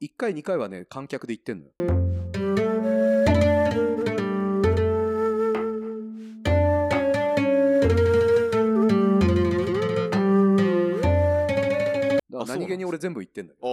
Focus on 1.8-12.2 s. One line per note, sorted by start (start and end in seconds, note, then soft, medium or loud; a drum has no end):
1.88 darbuka dum medium
2.34 2.56 G3 medium
2.34 2.61 G4 medium
2.57 3.28 A3 medium
2.57 2.82 A4 medium
2.82 3.29 C#5 medium
3.26 3.34 D4 medium
3.26 3.32 E5 loud
3.26 darbuka dum medium
3.31 3.41 E4 medium
3.31 3.73 D5 loud
3.41 3.73 D4 medium
3.65 3.71 C#4 soft
3.71 4.06 A#3 medium
3.71 3.94 A#4 medium
3.97 4.03 A4 medium
4.02 4.09 A#4 medium
4.06 4.17 A3 medium
4.06 4.21 A4 medium
4.18 4.63 G3 medium
4.18 4.67 G4 medium
4.18 darbuka ka soft
4.40 darbuka ka soft
4.64 4.76 A3 medium
4.64 4.74 A4 medium
4.64 darbuka dum medium
4.73 4.80 A#4 medium
4.77 5.96 A3 medium
4.77 6.01 A4 loud
5.55 darbuka tek medium
6.45 6.90 D4 medium
6.45 6.95 D5 medium
6.45 darbuka dum loud
6.91 7.14 C#4 medium
6.91 7.18 C#5 loud
6.91 darbuka tek medium
7.14 7.37 D4 medium
7.14 7.41 D5 medium
7.37 7.84 C#4 medium
7.37 7.87 C#5 medium
7.82 7.89 A#3 medium
7.82 8.54 A#4 loud
7.82 darbuka dum medium
7.90 7.96 A#3 medium
7.97 8.04 A#3 medium
8.06 8.12 A#3 medium
8.14 8.20 A#3 medium
8.21 8.27 A#3 medium
8.28 8.35 A#3 medium
8.36 8.44 A#3 medium
8.52 8.89 A3 medium
8.52 8.78 A4 medium
8.76 8.84 G4 medium
8.76 darbuka ka soft
8.83 8.92 A4 medium
8.89 9.19 G3 medium
8.89 9.24 G4 medium
9.21 9.27 F3 medium
9.21 9.70 F4 medium
9.21 darbuka dum medium
9.28 9.35 F3 medium
9.36 9.44 F3 soft
9.45 9.50 F3 soft
9.51 9.57 F3 soft
9.58 9.66 F3 soft
9.67 9.73 F3 soft
9.67 10.08 A4 medium
9.74 9.81 F3 soft
9.82 9.88 F3 medium
9.89 9.95 F3 soft
9.96 10.04 F3 soft
10.08 10.14 A4 medium
10.12 10.60 G3 medium
10.12 10.18 A4 medium
10.12 darbuka tek medium
10.17 10.61 G4 medium
10.58 11.05 F3 medium
10.58 11.06 F4 medium
11.03 11.48 D4 medium
11.03 11.52 D5 medium
11.03 darbuka dum medium
11.49 11.56 C#4 medium
11.49 11.75 C#5 medium
11.57 11.61 C#4 medium
11.63 11.69 C#4 medium
11.70 11.78 C#4 medium
11.70 11.98 D5 medium
11.80 11.85 C#4 medium
11.86 11.93 C#4 soft
11.94 12.01 C#4 soft
11.94 12.20 C#5 medium
11.94 darbuka ka soft
12.02 12.09 C#4 soft
12.10 12.17 C#4 medium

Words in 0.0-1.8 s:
1回2回はね、観客で行ってんのよ。